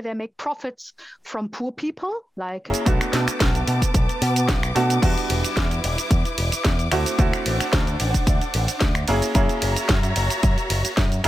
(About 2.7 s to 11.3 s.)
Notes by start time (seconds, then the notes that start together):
Already playing: A#3 C#4 E4 F#4 G#4 C#5 E5 A#5
2.74 closed hi-hat, shaker
2.85 B1 A3 B3 D4 F#4 B4 A5 D6, kick, closed hi-hat, shaker
3.01 finger snap, closed hi-hat, shaker
3.13 B2, snare, open hi-hat
3.28 finger snap, muted picked electric bass stroke, closed hi-hat, shaker
3.40 B1, kick, snare, closed hi-hat, shaker
3.55 closed hi-hat, shaker
3.67 B2, open hi-hat
3.82 kick, closed hi-hat, shaker
3.94 B1, kick, closed hi-hat, shaker
4.09 closed hi-hat, shaker
4.22 B2, open hi-hat
4.36 closed hi-hat, shaker
4.48 B1, kick, snare, closed hi-hat, shaker
4.63 finger snap, closed hi-hat, shaker
4.75 B2 A3 B3 D4 F#4, open hi-hat
4.90 closed hi-hat, shaker
5.02 E2 G3 B3 D4 E4 F#4 B4, kick, closed hi-hat, crash, shaker
5.18 closed hi-hat, shaker
5.30 E1, open hi-hat, ride
5.44 muted picked electric bass stroke, closed hi-hat, shaker
5.57 E2, kick, snare, closed hi-hat, shaker
5.71 closed hi-hat, shaker
5.84 E1, open hi-hat, ride
5.98 closed hi-hat, shaker
6.11 E2, kick, closed hi-hat, shaker
6.25 closed hi-hat, shaker
6.38 E1, open hi-hat, ride
6.52 muted picked electric bass stroke, closed hi-hat, shaker
6.64 E2, kick, snare, closed hi-hat, shaker
6.79 closed hi-hat, shaker
6.92 D2 A3 C4 D4 E4 F#4 C5 F#5, finger snap, open hi-hat, ride
7.06 closed hi-hat, shaker
7.19 D2 A3 C4 E4 F#4, kick, closed hi-hat, shaker
7.33 finger snap, closed hi-hat, shaker
7.46 A1, open hi-hat, ride
7.60 finger snap, closed hi-hat, shaker
7.73 D2, kick, snare, closed hi-hat, shaker
7.87 closed hi-hat, shaker
8.00 A1, open hi-hat, ride
8.14 kick, closed hi-hat, shaker
8.27 D2, kick, closed hi-hat, shaker
8.41 closed hi-hat, shaker
8.54 A1, open hi-hat, ride
8.68 muted picked electric bass stroke, closed hi-hat, shaker
8.80 D2, kick, snare, closed hi-hat, shaker
8.95 finger snap, closed hi-hat, shaker
9.08 F#1 A#3 C#4 E4 F#4 G#4 C#5 E5 A#5, open hi-hat, ride
9.22 closed hi-hat, shaker
9.35 F#2 A#3 C#4 E4 G#4, kick, closed hi-hat, shaker
9.49 closed hi-hat, shaker
9.62 F#1, open hi-hat, ride
9.76 muted picked electric bass stroke, closed hi-hat, shaker
9.89 F#2, kick, snare, closed hi-hat, shaker
10.03 closed hi-hat, shaker
10.16 F#1, open hi-hat, ride
10.30 closed hi-hat, shaker
10.43 F#2, kick, closed hi-hat, shaker
10.58 closed hi-hat, shaker
10.70 F#1, open hi-hat, ride
10.85 muted picked electric bass stroke, closed hi-hat, shaker
10.97 F#2, kick, snare, closed hi-hat, shaker
11.12 closed hi-hat, shaker
11.24 A#3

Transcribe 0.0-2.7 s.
they make profits from poor people like